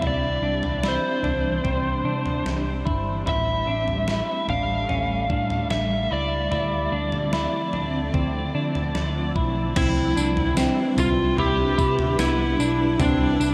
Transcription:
Already playing: E3 G3 C4 D4
0.01 C2 E4, floor tom
0.07 D5
0.42 C2 D4
0.63 floor tom
0.83 E4, snare
0.88 C5
1.23 C2 D4, floor tom
1.64 C2 C4, kick, floor tom
2.04 C3 D4
2.26 floor tom
2.45 C2, snare
2.85 G1 E4, kick
3.26 A1 G3 A3 E4 E5, kick, floor tom
3.67 A1 D4
3.88 floor tom
4.08 E4, snare
4.48 A1 D4 F5, floor tom
4.89 A1 C#4, floor tom
5.30 A2 D4, kick
5.50 floor tom
5.71 A1 E5, snare
6.11 C#2 E4 D5
6.51 D2 D3 F3 C4 E4, floor tom
6.92 D2 D4
7.12 floor tom
7.33 E4, snare
7.73 D2 D4, floor tom
8.14 D2 C4, kick, floor tom
8.55 D3 D4
8.75 floor tom
8.95 D2, snare
9.36 B1 E4, kick
9.75 C2 G3 C4 D4 E4 B4 E5, kick, floor tom, crash, tambourine
10.16 C2 D4, tambourine
10.37 floor tom
10.57 C4, snare, tambourine
10.97 C2 F4, floor tom, tambourine
11.37 C2 E4 G4, floor tom
11.78 C3 E4, kick, tambourine
11.99 floor tom
12.18 C2 B3 E4, snare, tambourine
12.59 B1 D4, tambourine
13.00 C2 C4 D4, floor tom, tambourine
13.40 C2 D4, tambourine

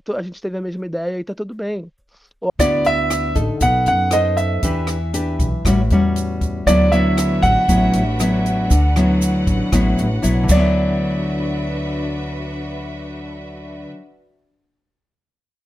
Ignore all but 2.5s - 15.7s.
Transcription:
2.59 D2 D3 B3 E4 F#4 D5, kick, cross-stick, closed hi-hat, shaker
2.84 E5, closed hi-hat, shaker
3.10 cross-stick, closed hi-hat, shaker
3.35 A1 D#4 A4, kick, closed hi-hat, shaker
3.61 B1 B3 F#5, kick, closed hi-hat, shaker
3.86 F#2 F#5, closed hi-hat, shaker
4.11 D#4 A4 C5 D#5, cross-stick, closed hi-hat, shaker
4.37 E5, closed hi-hat, shaker
4.63 E2 E3 D4 G4 B4, kick, closed hi-hat, shaker
4.87 cross-stick, closed hi-hat, shaker
5.13 D4 G4 B4, closed hi-hat, shaker
5.39 B1, kick, closed hi-hat, shaker
5.65 A1 A2 G3 C#4 F#4, kick, cross-stick, closed hi-hat, shaker
5.90 E2 G3 C#4 F#4, closed hi-hat, shaker
6.16 closed hi-hat, shaker
6.41 kick, closed hi-hat, shaker
6.67 D2 D3 F#3 B3 D4 E4 F#4 B4 D5 E5, kick, cross-stick, closed hi-hat, shaker
6.92 F#3 B3 E4 E5, closed hi-hat, shaker
7.18 cross-stick, closed hi-hat, shaker
7.42 A1 F#5, kick, closed hi-hat, shaker
7.68 A1 A2 F#3 B3 E4, kick, closed hi-hat, shaker
7.93 A1, closed hi-hat, shaker
8.20 F#3 B3 E4, cross-stick, closed hi-hat, shaker
8.46 closed hi-hat, shaker
8.70 D2 D3 F#5, kick, closed hi-hat, shaker
8.96 F#3 B3 E4, cross-stick, closed hi-hat, shaker
9.22 closed hi-hat, shaker
9.47 A1, kick, closed hi-hat, shaker
9.72 A1 A2 F#3 B3 E4, kick, cross-stick, closed hi-hat, shaker
9.98 A1, closed hi-hat, shaker
10.22 B1 F#3 B3 E4, closed hi-hat, shaker
10.43 D3
10.49 D2 F#3 D4 F#4 B4 D5 E5, kick, crash, shaker
10.55 B3
10.59 E4

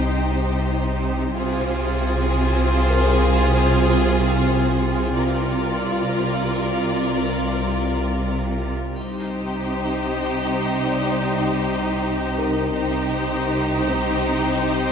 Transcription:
Already playing: C2 C3 D#4 G4 C5
1.36 C2 C3 F4 G#4 C5
2.90 A#4
5.16 C2 C3 F4 A#4 D5
5.91 F4 F5
8.96 C2 C3 D#4 G4 C5, triangle
10.87 D5
12.38 A#4
12.75 C2 C3 D#4 G4 C5
13.88 C4 C5

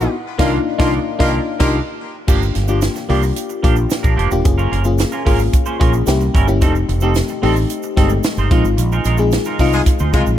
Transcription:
Already playing: B3 D#4
0.00 E4 F#4, shaker
0.38 C2 D#3 A#3 D4 D#4 F4 G4 A#4, kick, snare, crash
0.78 C2 D#3 A#3 D4 D#4 F4 G4 A#4, kick, snare
1.19 C2 D#3 A#3 D4 D#4 F4 G4 A#4, kick, snare
1.59 C2 D#3 A#3 D4 D#4 F4 G4 A#4, kick, snare, crash
2.27 G1 F3 A#3 D4 F4 G4, kick, crash, shaker
2.41 muted clean electric guitar stroke, shaker
2.55 G1, muted clean electric guitar stroke, snare, closed hi-hat
2.68 F3 A#3 D4 F4 G4, shaker
2.81 snare, closed hi-hat, shaker
2.95 muted clean electric guitar stroke, snare, shaker
3.09 C2 F3 A#3 D4 F4 G4, open hi-hat
3.23 muted clean electric guitar stroke, shaker
3.36 closed hi-hat, shaker
3.49 muted clean electric guitar stroke, shaker
3.63 A#1 F3 A#3 D4 F4 G4, kick, closed hi-hat
3.76 muted clean electric guitar stroke, shaker
3.89 muted clean electric guitar stroke, snare, closed hi-hat, shaker
4.03 A#1 F3 A#3 D4 A#4, kick, shaker
4.16 F1 F3 A#3 D4 G4, closed hi-hat
4.30 D#1 A#3 D4 F4 G4, muted clean electric guitar stroke, shaker
4.44 F#1 A#3 C#4 F4 G#4, muted clean electric guitar stroke, kick, closed hi-hat, shaker
4.58 A#3 C#4 F4 A#4, shaker
4.71 F#1 A#3 C#4 F4 A#4, closed hi-hat
4.84 A#3 C#4 F4 G#4, muted clean electric guitar stroke, shaker
4.98 muted clean electric guitar stroke, snare, closed hi-hat, shaker
5.12 A#3 C#4 F4 A#4, shaker
5.25 G#1 A#3 C#4 F4 G#4 A#4, kick, open hi-hat
5.39 muted clean electric guitar stroke, shaker
5.53 muted clean electric guitar stroke, kick, closed hi-hat, shaker
5.66 A#3 C#4 F4 C5, shaker
5.79 A#1 A#3 C#4 F4 G#4 A#4, kick, closed hi-hat
5.93 muted clean electric guitar stroke, shaker
6.06 C2 A#3 C#4 E4 G4, muted clean electric guitar stroke, snare, closed hi-hat, shaker
6.21 muted clean electric guitar stroke, shaker
6.34 G1 G3 C#4 E4 A#4, kick, closed hi-hat
6.47 A#3 C#4 E4 G4, muted clean electric guitar stroke, shaker
6.61 F1 G3 A3 C4 D#4 G4 A4, kick, closed hi-hat, shaker
6.75 muted clean electric guitar stroke, shaker
6.89 F1, muted clean electric guitar stroke, closed hi-hat
7.00 G3 A3 C4 D#4 G4 A4, shaker
7.14 snare, closed hi-hat, shaker
7.28 muted clean electric guitar stroke, shaker
7.42 A1 G3 A3 C4 D#4 G4 A4, open hi-hat
7.56 muted clean electric guitar stroke, shaker
7.70 closed hi-hat, shaker
7.83 muted clean electric guitar stroke, shaker
7.96 G1 G3 G#3 C4 D#4 G4 A4, kick, snare, closed hi-hat
8.03 A3
8.09 muted clean electric guitar stroke, shaker
8.23 muted clean electric guitar stroke, snare, closed hi-hat, shaker
8.37 G1 G3 C4 D#4 C5, shaker
8.51 A#1 G#3 C4 D#4 F4 A#4, kick, closed hi-hat
8.64 G#1, muted clean electric guitar stroke, shaker
8.77 A#1, muted clean electric guitar stroke, closed hi-hat, shaker
8.92 G#3 D#4 F4 A#4, shaker
9.05 A#1 G#3 D#4 F4 A#4, closed hi-hat, shaker
9.18 G#3 C4 D#4 G#4, muted clean electric guitar stroke, shaker
9.31 muted clean electric guitar stroke, snare, closed hi-hat, shaker
9.45 G#3 D#4 F4 A#4, shaker
9.59 C2 G#3 C4 D#4 F4 A#4, kick, open hi-hat, shaker
9.72 G#3 D#4 F4 G#4, muted clean electric guitar stroke, shaker
9.86 muted clean electric guitar stroke, kick, closed hi-hat, shaker
9.99 D2 G#3 D#4 F4 C5, shaker
10.13 C2 G#3 C4 D#4 F4 G#4 A#4, kick, closed hi-hat, shaker
10.26 A#1, muted clean electric guitar stroke, shaker

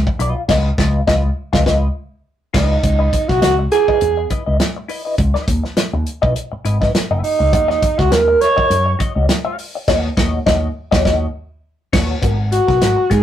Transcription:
0.07 muted clean electric guitar stroke, kick
0.19 B1 F4 B4 D#5, closed hi-hat
0.36 muted clean electric guitar stroke
0.48 C#2 F4 B4 D#5, kick, snare, crash
0.78 C#2 F4 B4 D#5, kick, snare
1.07 C#2 F4 B4 D#5, kick, snare
1.53 C#2 F4 B4 D#5, kick, snare
1.66 C#2 F4 B4 D#5, kick, snare
2.54 C#2 D#4 F4 B4 D#5, kick, snare, crash
2.83 C#2, muted clean electric guitar stroke, kick, closed hi-hat
2.99 E4 B4 D#5
3.13 kick, closed hi-hat
3.29 B1 F#4, muted clean electric guitar stroke, kick, snare
3.42 C#2 F#4, muted clean electric guitar stroke, snare, closed hi-hat
3.59 muted clean electric guitar stroke
3.72 G#4, snare, closed hi-hat
3.88 E4 B4 D#5, kick
4.01 E2, muted clean electric guitar stroke, closed hi-hat
4.17 muted clean electric guitar stroke
4.30 E4 B4 D#5, kick, closed hi-hat
4.46 C#2 E4 B4 D#5
4.60 muted clean electric guitar stroke, snare, closed hi-hat
4.76 muted clean electric guitar stroke
4.88 E4 B4 D#5, open hi-hat
5.05 E4 B4 D#5
5.18 C#2, muted clean electric guitar stroke, kick, closed hi-hat
5.34 E4 B4 D#5, snare
5.48 D#2, muted clean electric guitar stroke, kick, closed hi-hat
5.64 muted clean electric guitar stroke, snare
5.77 muted clean electric guitar stroke, snare, closed hi-hat
5.93 D#2, muted clean electric guitar stroke
6.06 closed hi-hat
6.22 B1 E4 B4 D#5, kick
6.36 muted clean electric guitar stroke, closed hi-hat
6.52 muted clean electric guitar stroke, muted picked electric bass stroke
6.65 G#1 E4 B4 D#5, closed hi-hat
6.81 E4 B4 D#5, kick, snare
6.94 muted picked electric bass stroke, muted clean electric guitar stroke, snare, closed hi-hat
7.11 F#1 E4 B4 E5
7.24 D#4, open hi-hat
7.39 C#2, muted clean electric guitar stroke
7.52 D#2, muted clean electric guitar stroke, kick, closed hi-hat
7.68 F#4 C#5 D#5, snare
7.82 muted clean electric guitar stroke, kick, closed hi-hat
7.98 C#2 F#4, muted clean electric guitar stroke, kick, snare
8.11 D#2 A#4, muted clean electric guitar stroke, snare, closed hi-hat
8.28 muted clean electric guitar stroke
8.41 C#5, snare, closed hi-hat
8.57 F#4 C#5 D#5, kick
8.69 F#2, muted clean electric guitar stroke, closed hi-hat
8.86 muted clean electric guitar stroke
8.99 F#4 C#5 D#5, kick, closed hi-hat
9.15 C#2 F#4 C#5 D#5
9.29 muted clean electric guitar stroke, snare, closed hi-hat
9.45 F#4 C#5 F5
9.58 muted clean electric guitar stroke, open hi-hat
9.75 muted clean electric guitar stroke
9.88 D#2 F#4 C#5 D#5, kick, snare, crash
10.17 D#2 F#4 C#5 D#5, kick, snare
10.46 D#2 F#4 C#5 D#5, kick, snare
10.91 D#2 F#4 C#5 D#5, kick, snare
11.05 D#2 F#4 C#5 D#5, kick, snare
11.93 D#2 F#4 C#5, kick, snare, crash
12.22 G#1 B3 F#4 A#4, kick, closed hi-hat
12.51 F#4, muted clean electric guitar stroke, closed hi-hat
12.67 B1 B3 F#4 A#4, kick, snare
12.81 G#1, snare, closed hi-hat
12.96 muted clean electric guitar stroke
13.10 G#2 B3 F#4 G#4 A#4, kick, snare, closed hi-hat

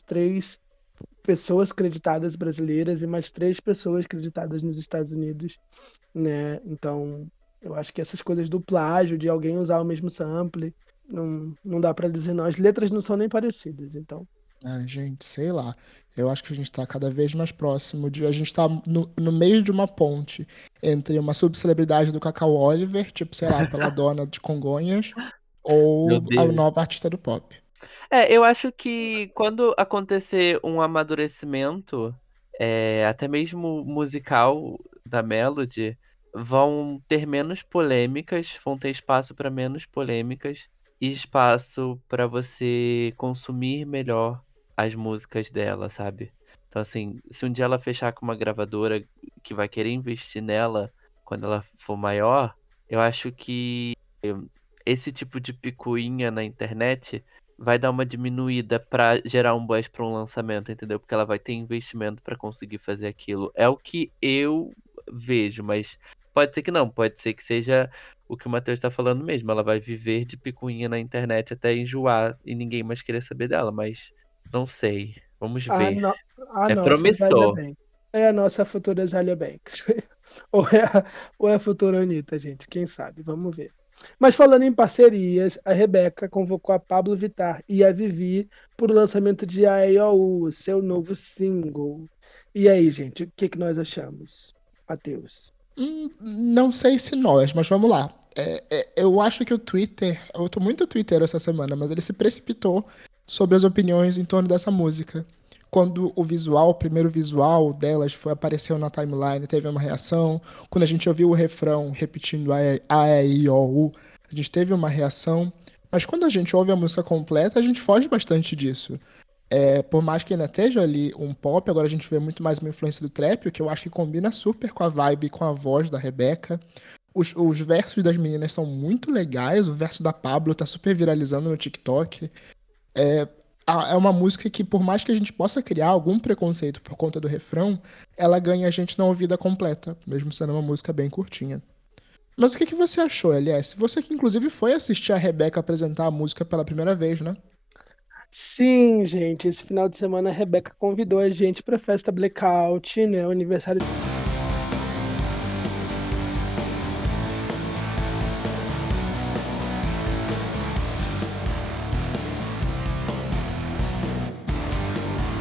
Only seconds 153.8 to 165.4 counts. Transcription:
Already playing: D2 A2 D3
153.80 D1 D2 A2 D3 A3 F#4, snare, open hi-hat
154.02 C2 C3 G3 C4 E4 G4 C5, open hi-hat
154.24 C2 C3 G3 C4 E4 G4 C5, kick, open hi-hat
154.28 C4
154.49 C3 G3 C4 E4 G4 C5, kick, open hi-hat
154.71 C2 C3 G3 C4 E4 G4 C5, snare, open hi-hat
154.94 A1 C3 G3 C4 E4 G4 C5, open hi-hat
155.18 G1 G2 D3 G3 B3 D4 G4, kick, open hi-hat
155.23 G3
155.41 G1 G2 D3 G3 B3 D4 G4, open hi-hat
155.54 snare
155.64 G1 G2 D3 G3 B3 D4 G4, snare, open hi-hat
155.88 G1 G2 D3 G3 B3 D4 G4, open hi-hat
156.11 G1 G2 D3 G3 B3 D4 G4, kick, open hi-hat
156.34 G1 G2 D3 G3 B3 D4 G4, kick, open hi-hat
156.57 G1 G2 D3 G3 B3 D4 G4, snare, open hi-hat
156.81 E1 G2 D3 G3 B3 D4 G4, open hi-hat
157.04 A1 A2 E3 A3 C#4 E4 A4, kick, open hi-hat
157.27 A1 A2 E3 A3 C#4 E4 A4, open hi-hat
157.50 A1 A2 E3 A3 C#4 E4 A4, snare, open hi-hat
157.73 A1 A2 E3 A3 C#4 E4 A4, open hi-hat
157.97 A1 A2 E3 A3 C#4 E4 A4, kick, open hi-hat
158.20 A2 E3 A3 C#4 E4 A4, kick, open hi-hat
158.43 A1 A2 E3 A3 C#4 E4 A4, snare, open hi-hat
158.66 C#2 A2 E3 A3 C#4 E4 A4, open hi-hat
158.90 B1 B2 F#3 B3 D4 F#4 B4, kick, open hi-hat
159.13 B1 B2 F#3 B3 D4 F#4 B4, open hi-hat
159.35 B1 B2 F#3 B3 D4 F#4 B4, snare, open hi-hat
159.49 snare
159.59 B1 B2 F#3 B3 D4 F#4 B4, open hi-hat
159.82 A1 A2 E3 A3 C#4 E4 A4, kick, open hi-hat
160.05 A1 A2 E3 A3 C#4 E4 A4, kick, open hi-hat
160.29 A1 A2 E3 A3 C#4 E4 A4, snare, open hi-hat
160.52 C#2 A2 E3 A3 C#4 E4 A4, open hi-hat
160.76 D1 D2 A2 D3, kick, crash
161.00 G1 G2 D3 G3, kick
161.11 snare
161.22 snare, open hi-hat
161.46 D1 D2 A2 D3, kick
161.69 open hi-hat
161.93 E1 E2 B2 E3, kick
162.15 D1 D2 A2 D3, snare, open hi-hat
162.39 A1 A2 E3 A3
162.61 C2 C3 G3 C4, kick, open hi-hat
162.86 kick
163.08 snare, open hi-hat
163.32 E1 E2 B2 E3, kick
163.55 open hi-hat
163.79 B1 B2 F#3 B3, kick
164.03 snare, open hi-hat
164.25 muted overdriven electric guitar stroke, muted distorted electric guitar stroke, muted picked electric bass stroke
164.47 D1 D2 A2 D3, kick, open hi-hat
164.71 G1 G2 D3 G3, kick
164.96 snare, open hi-hat
165.18 D1 D2 A2 D3, kick

